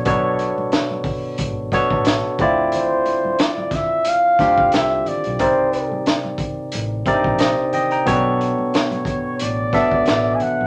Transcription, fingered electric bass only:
0.07 B1
1.40 G#1
1.92 A1
2.40 D2
4.40 D2
4.75 C2
5.27 B1
5.41 C2
6.75 A1
7.26 A#1
8.08 B1
9.42 A1
9.92 C#2
10.08 A1
10.61 A#1

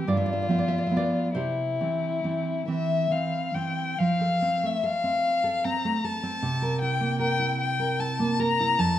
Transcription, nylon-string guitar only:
0.07 G2 D5
0.17 E5
0.26 D5
0.33 E5
0.42 D5
0.49 F3 B3 E5
0.58 D5
0.68 E5
0.78 D5
0.87 F3 E5
0.91 B3
0.97 B4 D5
1.35 C3 G4 C5
1.81 E3 C4
2.24 E3 C4
2.68 E3 C4
3.10 E3 C4
3.54 E3 C4
4.00 F3
4.21 A4
4.42 C4
4.63 A3
4.83 A4
5.04 C4
5.44 A4
5.65 C4
5.85 A3
6.04 A4
6.23 C4
6.43 C3
6.62 A#4
6.82 E4
7.01 A#3
7.19 A#4
7.39 E4
7.79 A#4
7.99 E4
8.20 A#3
8.39 A#4
8.60 E4
8.78 F2

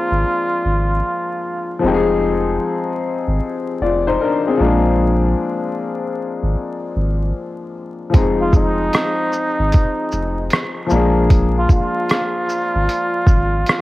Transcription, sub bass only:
0.11 G#1
0.65 G#1
1.83 F1
3.27 G#1
3.81 F1
4.60 A#1
6.42 G#1
6.96 G#1
8.14 F1
9.59 G#1
10.13 F1
10.91 A#1
12.75 G#1
13.27 G#1

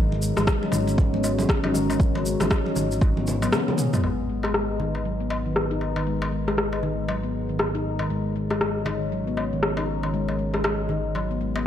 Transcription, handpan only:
0.23 G#3
0.37 G#3
0.48 G#3
0.74 D#4
0.99 F#3
1.14 B3
1.39 D#3
1.65 D#4
1.90 D#3
2.01 G#3
2.26 G#3
2.41 G#3
2.51 G#3
2.77 D#4
3.02 F#3
3.18 B3
3.43 B3
3.68 G#4
3.94 B3
4.04 G#3
4.30 G#3
4.44 G#3
4.55 G#3
4.80 D#4
5.05 F#3
5.20 B3
5.46 D#3
5.71 D#4
5.96 D#3
6.07 G#3
6.32 G#3
6.48 G#3
6.57 G#3
6.83 D#4
7.08 F#3
7.23 B3
7.49 D#3
7.75 D#4
8.00 D#3
8.10 G#3
8.36 G#3
8.51 G#3
8.61 G#3
8.87 D#4
9.12 F#3
9.27 B3
9.53 D#3
9.78 D#4
10.04 D#3
10.14 G#3
10.39 G#3
10.54 G#3
10.65 G#3
10.90 D#4
11.15 F#3
11.31 B3
11.41 G#3
11.56 B3

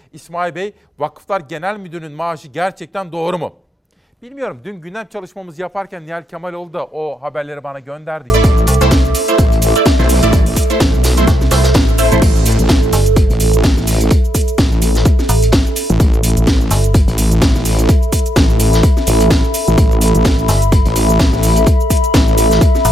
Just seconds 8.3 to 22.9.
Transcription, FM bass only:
Already playing: A1
8.68 C2
8.81 C2
11.27 C2
11.51 C2
11.75 A1
12.93 G1
15.29 A1
16.71 G1
20.49 G1
22.85 A1

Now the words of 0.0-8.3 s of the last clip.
İsmail Bey Vakıflar Genel Müdürü'nün maaşı gerçekten doğru mu? Bilmiyorum dün gündem çalışmamız yaparken Nihal Kemaloğlu da o haberleri bana gönderdi.